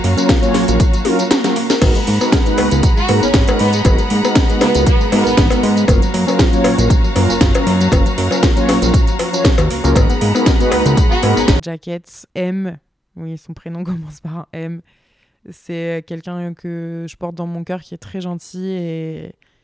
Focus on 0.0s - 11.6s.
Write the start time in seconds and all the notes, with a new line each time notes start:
Already playing: F#4 C#5 F5 A#5
0.04 F#2 A#3, open hi-hat
0.15 F#3 A#3 C#4 F4 A#4, closed hi-hat, tambourine
0.29 F4, kick, snare, closed hi-hat, tambourine
0.41 F#3 A#3 C#4 F4 C#5, closed hi-hat, tambourine
0.54 A#1 A#3, snare, open hi-hat
0.67 A#1 F#3 A#3 C#4 F4 A#4, closed hi-hat, tambourine
0.80 F3, kick, closed hi-hat, tambourine
0.94 F#3, closed hi-hat, tambourine
1.04 F#3 A#3 C#4 F4 A#4, open hi-hat, high tom
1.19 A#4, closed hi-hat, tambourine
1.31 F#4, snare, closed hi-hat, mid tom, tambourine
1.44 F#3 A#3 C#4 F4 F#4 A#4, snare, closed hi-hat, tambourine
1.56 A#3, open hi-hat
1.70 A#4, snare, closed hi-hat, tambourine
1.81 G#1 F#3 G#3 B3 D#4 F#4 G#4 A#4 F#5 A#5 B5, kick, closed hi-hat, crash, tambourine, cowbell
1.95 G#3, closed hi-hat, tambourine
2.07 G#2 A#3, open hi-hat
2.20 G#3 B3 D#4 F#4 A#4, tambourine, cowbell
2.32 D#4, kick, snare, closed hi-hat, tambourine
2.45 G#3 B3 D#4 F#4 B4, closed hi-hat, tambourine
2.58 C#2 A#3, open hi-hat, cowbell
2.71 C#2 G#3 B3 D#4, closed hi-hat, tambourine
2.83 F#3, kick, closed hi-hat, tambourine
2.97 G#3 F#4, tambourine
3.08 G#2 G#3 A#3 B3 D#4 F#4 A#4, open hi-hat, cowbell
3.22 G#1 B3 C#4, tambourine
3.34 G#1 D#4, kick, snare, closed hi-hat, tambourine
3.47 G#3 B3 D#4 F#4 A#4, closed hi-hat, tambourine, cowbell
3.59 G#2 A#3 B3, open hi-hat
3.73 G#3, closed hi-hat, tambourine
3.84 G#1 F#3 G#3 B3 D#4 F#4 A#4, kick, closed hi-hat, tambourine, cowbell
3.98 G#3, closed hi-hat, tambourine
4.10 G#2 A#3, open hi-hat
4.23 G#3 B3 D#4 F#4 A#4, tambourine, cowbell
4.35 D#4, kick, snare, closed hi-hat, tambourine
4.49 G#3 B3 D#4 F#4 B4, closed hi-hat, tambourine
4.61 C#2 A#3 B3, snare, open hi-hat, cowbell
4.74 C#2 G#3 B3 D#4 F#4 A#4, closed hi-hat, tambourine
4.86 F#3 B3, kick, closed hi-hat, tambourine
5.00 G#3, tambourine
5.11 G#2 G#3 A#3 B3 D#4 F#4 A#4, open hi-hat, cowbell
5.26 G#1 B3, tambourine
5.37 G#1 D#4, kick, snare, closed hi-hat, tambourine
5.50 G#3 B3 D#4 F#4 A#4, closed hi-hat, tambourine, cowbell
5.63 G#2 A#3, open hi-hat
5.76 G#3, closed hi-hat, tambourine
5.87 F#1 F3 F#3 A#3 C#4 F4 F#4 A#4 C#5 F5 A#5, kick, closed hi-hat, tambourine, cowbell
6.02 F#3, closed hi-hat, tambourine
6.13 F#2 A#3, open hi-hat
6.27 F#3 A#3 C#4 F4 A#4, tambourine, cowbell
6.39 F4, kick, snare, closed hi-hat, tambourine
6.52 F#3 A#3 C#4 F4 C#5, closed hi-hat, tambourine
6.64 A#1 A#3, open hi-hat, cowbell
6.78 A#1 F#3 A#3 C#4 F4 A#4, closed hi-hat, tambourine
6.90 F3, kick, closed hi-hat, tambourine
7.03 F#3, tambourine
7.15 F#2 F#3 A#3 C#4 F4 A#4, open hi-hat, cowbell
7.29 F#1 C#4, tambourine
7.41 F#1 F4, kick, snare, closed hi-hat, tambourine
7.54 F#3 A#3 C#4 F4 A#4, closed hi-hat, tambourine, cowbell
7.66 F#2 A#3, open hi-hat
7.80 F#3, closed hi-hat, tambourine
7.91 F#1 F3 F#3 A#3 C#4 F4 A#4, kick, closed hi-hat, tambourine, cowbell
8.06 F#3, closed hi-hat, tambourine
8.17 F#2 A#3, open hi-hat
8.30 F#3 A#3 C#4 F4 A#4, tambourine, cowbell
8.43 F4, kick, snare, closed hi-hat, tambourine
8.55 F#3 A#3 C#4 F4 C#5, closed hi-hat, tambourine
8.68 A#1 A#3, snare, open hi-hat, cowbell
8.81 A#1 F#3 A#3 C#4 F4 A#4, closed hi-hat, tambourine
8.94 F3, kick, closed hi-hat, tambourine
9.07 F#3, closed hi-hat, tambourine
9.19 F3, open hi-hat, cowbell
9.31 F3 F#3 A#3 C#4 F4 C#5, closed hi-hat, tambourine
9.45 F3, kick, snare, closed hi-hat, tambourine
9.58 D#2 F#4, closed hi-hat, tambourine, cowbell
9.70 C#2 A#3, open hi-hat
9.83 C#2 F#3 A#3 C#4 F4 A#4, closed hi-hat, tambourine
9.94 G#1 F#3 G#3 B3 D#4 F#4 G#4 A#4 F#5 A#5 B5, kick, closed hi-hat, tambourine, cowbell
10.09 B3, closed hi-hat, tambourine
10.21 G#2 A#3, open hi-hat
10.34 G#3 B3 D#4 F#4 A#4, tambourine, cowbell
10.46 D#4, kick, snare, closed hi-hat, tambourine
10.60 G#3 B3 D#4 F#4 B4, closed hi-hat, tambourine
10.72 C#2 A#3, open hi-hat, cowbell
10.85 C#2 G#3 B3 D#4 F#4 A#4, closed hi-hat, tambourine
10.97 F#3, kick, closed hi-hat, tambourine
11.10 B3 F#4, tambourine
11.22 G#2 G#3 A#3 B3 D#4 F#4 A#4, open hi-hat, cowbell
11.36 G#1 B3 C#4, tambourine
11.48 G#1 D#4, kick, snare, closed hi-hat, tambourine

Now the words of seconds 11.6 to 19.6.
Jacket, M, oui, son prénom commence par un M c'est quelqu'un que je porte dans mon cœur qui est très gentil et,